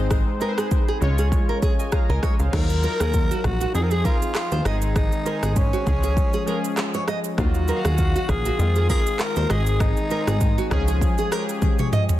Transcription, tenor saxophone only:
2.54 3.46 A#4 loud
3.45 3.75 F#4 medium
3.75 3.84 G#4 loud
3.83 3.92 A#4 medium
3.91 4.07 G#4 loud
4.05 4.35 F4 loud
4.36 4.68 F4 loud
4.66 4.96 D#4 medium
4.96 5.58 D#4 medium
5.57 7.08 C#4 medium
7.39 8.31 F#4 loud
8.29 8.89 G#4 loud
8.90 9.22 G#4 loud
9.20 9.52 A#4 loud
9.50 9.82 G#4 loud
9.81 11.02 D#4 loud

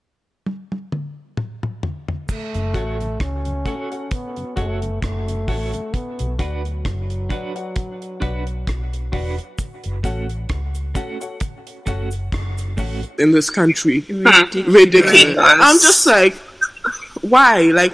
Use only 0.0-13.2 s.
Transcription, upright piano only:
2.74 2.92 F#4 medium
2.74 2.93 A4 medium
2.74 2.93 C#5 medium
2.74 2.93 F#5 loud
3.65 3.84 F#4 medium
3.65 3.84 A4 medium
3.65 3.84 C#5 medium
3.65 3.84 F#5 medium
3.90 4.05 F#4 medium
3.90 4.06 A4 medium
3.90 4.06 C#5 medium
3.90 4.06 F#5 medium
4.36 4.45 C#5 soft
4.36 4.44 F#5 soft
4.56 4.75 F#4 medium
4.56 4.75 A4 medium
4.56 4.75 C#5 medium
4.56 4.75 F#5 loud
5.48 5.66 F#4 medium
5.48 5.66 A4 medium
5.48 5.66 C#5 medium
5.48 5.67 F#5 loud
6.39 6.57 F#4 medium
6.39 6.57 B4 medium
6.39 6.58 D5 medium
6.39 6.58 F#5 medium
7.29 7.48 F#4 medium
7.29 7.48 B4 medium
7.29 7.48 D5 medium
7.29 7.49 F#5 medium
7.55 7.70 F#4 medium
7.55 7.70 B4 medium
7.55 7.70 D5 medium
7.55 7.70 F#5 medium
8.01 8.09 D5 soft
8.01 8.09 F#5 soft
8.21 8.39 F#4 medium
8.21 8.39 B4 medium
8.21 8.40 D5 medium
8.21 8.40 F#5 loud
9.12 9.31 F#4 medium
9.12 9.31 B4 medium
9.12 9.31 D5 medium
9.12 9.31 F#5 medium
10.04 10.22 F#4 medium
10.04 10.22 A4 medium
10.04 10.23 C#5 medium
10.04 10.23 F#5 loud
10.95 11.13 F#4 medium
10.95 11.14 A4 medium
10.95 11.14 C#5 medium
10.95 11.14 F#5 loud
11.20 11.35 F#4 medium
11.20 11.35 A4 medium
11.20 11.35 C#5 medium
11.20 11.36 F#5 medium
11.67 11.75 C#5 soft
11.67 11.75 F#5 soft
11.87 12.05 F#4 medium
11.87 12.05 A4 medium
11.87 12.05 C#5 medium
11.87 12.05 F#5 loud
12.78 12.96 F#4 medium
12.78 12.96 A4 medium
12.78 12.96 C#5 medium
12.78 12.97 F#5 medium

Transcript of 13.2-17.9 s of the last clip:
in this country ridiculous. Ridiculous. I'm just like, why? Like,